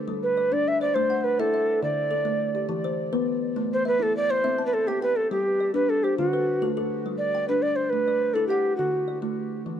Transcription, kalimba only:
0.00 0.22 A4 medium
0.08 0.37 G3 medium
0.37 0.80 D5 medium
0.52 0.80 D4 medium
0.81 0.94 C5 medium
0.96 1.24 A3 medium
0.96 1.39 C5 medium
1.10 1.53 F#5 medium
1.39 1.68 E4 medium
1.39 1.52 E5 medium
1.54 1.97 E5 medium
1.83 2.11 D3 medium
2.11 2.54 A4 medium
2.25 2.54 A3 medium
2.55 2.67 G4 medium
2.69 2.98 E3 medium
2.69 3.12 G4 medium
2.84 3.27 C5 medium
3.13 3.42 B3 medium
3.13 3.56 B4 medium
3.56 3.85 A3 medium
3.85 4.29 E5 medium
4.00 4.29 E4 medium
4.29 4.58 D5 medium
4.44 4.73 C4 medium
4.44 4.87 E5 medium
4.58 5.02 A5 medium
4.88 5.16 G4 medium
4.88 5.01 G5 medium
5.02 5.45 G5 medium
5.31 5.60 G3 medium
5.60 6.03 D5 medium
5.74 6.03 D4 medium
6.04 6.33 C5 medium
6.18 6.47 D3 medium
6.18 6.61 F#4 medium
6.33 6.76 B4 medium
6.62 6.91 A3 medium
6.62 6.76 A4 medium
6.77 7.20 A4 medium
7.06 7.34 G3 medium
7.35 7.78 G5 medium
7.49 7.78 D4 medium
7.93 8.21 A3 medium
8.08 8.51 D5 medium
8.35 8.65 E4 medium
8.35 8.79 A4 medium
8.50 8.94 F#5 medium
8.79 9.08 D3 medium
9.08 9.52 D5 medium
9.22 9.52 A3 medium
9.66 9.79 E3 medium

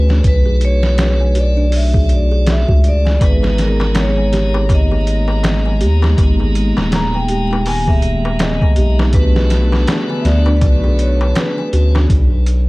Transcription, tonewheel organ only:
0.00 0.22 A3 medium
0.00 0.20 C#4 medium
0.00 0.21 D4 medium
0.00 0.21 F#4 medium
0.21 1.69 D4 medium
0.21 1.67 B4 medium
0.26 1.71 A3 loud
0.26 1.70 F#4 medium
1.69 2.80 D4 medium
1.69 2.79 D5 medium
1.75 2.83 A3 medium
1.75 2.82 F#4 medium
2.83 3.18 A3 medium
2.83 3.17 D4 medium
2.83 3.18 F#4 medium
3.17 4.63 G#3 medium
3.17 4.65 B3 medium
3.23 4.66 D#4 medium
3.23 4.68 G#4 loud
4.66 5.76 A#3 medium
4.66 5.77 B3 medium
4.72 5.80 G#3 medium
4.72 5.79 D#4 medium
5.79 6.13 A#3 medium
5.79 6.14 B3 medium
5.79 6.15 D#4 medium
5.84 6.15 G#3 medium
6.14 7.60 A#3 loud
6.14 7.62 B3 medium
6.20 7.65 G#3 loud
6.20 7.63 D#4 medium
7.63 8.72 A#3 medium
7.63 8.74 B3 medium
7.68 8.75 D#3 medium
7.68 8.76 G#3 medium
8.76 9.10 A#3 medium
8.76 9.10 B3 medium
8.76 9.11 D#4 medium
8.80 9.12 G#3 medium
9.11 10.57 B3 medium
9.11 10.58 D4 medium
9.16 10.61 A3 loud
9.16 10.60 F#4 medium
10.58 11.70 D4 medium
10.58 11.68 B4 medium
10.64 11.72 A3 medium
10.64 11.71 F#4 medium
11.72 12.08 A3 medium
11.72 12.06 C#4 medium
11.72 12.06 D4 medium
11.72 12.07 F#4 medium

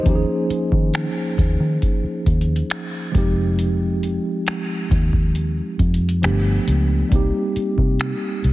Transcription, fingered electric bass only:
0.06 0.23 D#2 medium
0.50 muted fingered electric bass stroke soft
0.72 1.06 D#3 loud
1.38 1.55 D#2 medium
1.60 1.77 D#3 medium
2.04 muted fingered electric bass stroke soft
2.26 2.61 D#2 medium
3.15 4.17 F1 medium
4.91 5.59 D#2 medium
5.79 6.25 F2 medium
6.23 6.58 G1 medium
6.68 7.02 C#2 medium
7.12 7.29 C2 loud
7.56 muted fingered electric bass stroke soft
7.78 8.12 C3 medium
8.44 8.52 C2 medium

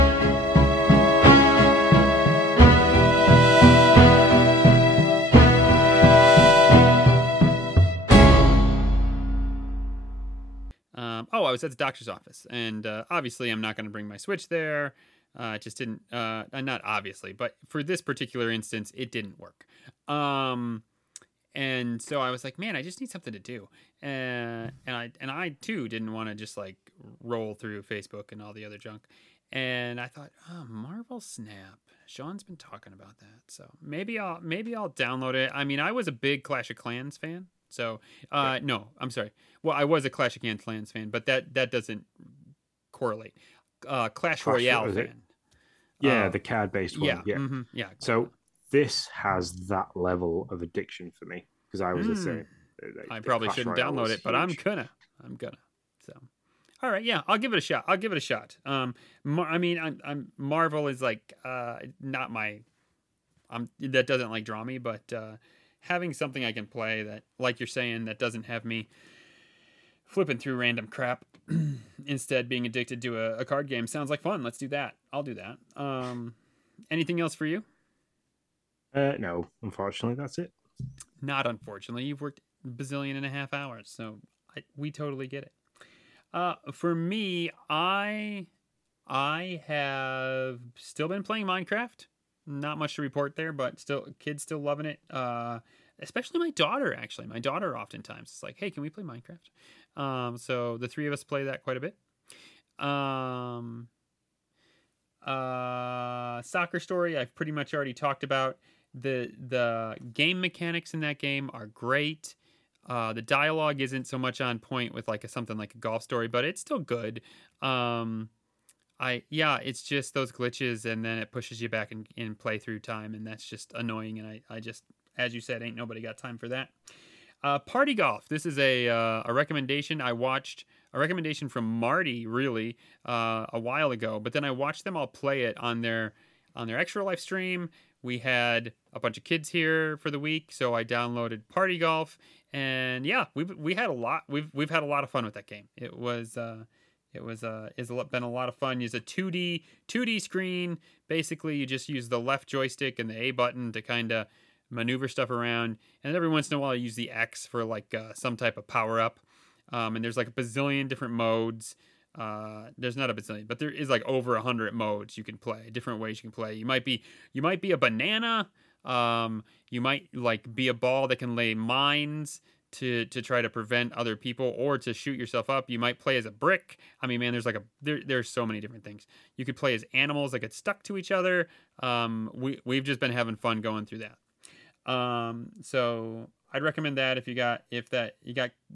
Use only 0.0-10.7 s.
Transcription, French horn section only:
0.00 2.56 G#3 medium
0.00 2.55 E4 loud
2.61 5.18 G3 loud
2.61 5.18 E4 loud
5.35 7.76 G3 loud
5.35 7.76 E4 loud
8.12 8.42 G#3 loud
8.12 8.42 E4 loud

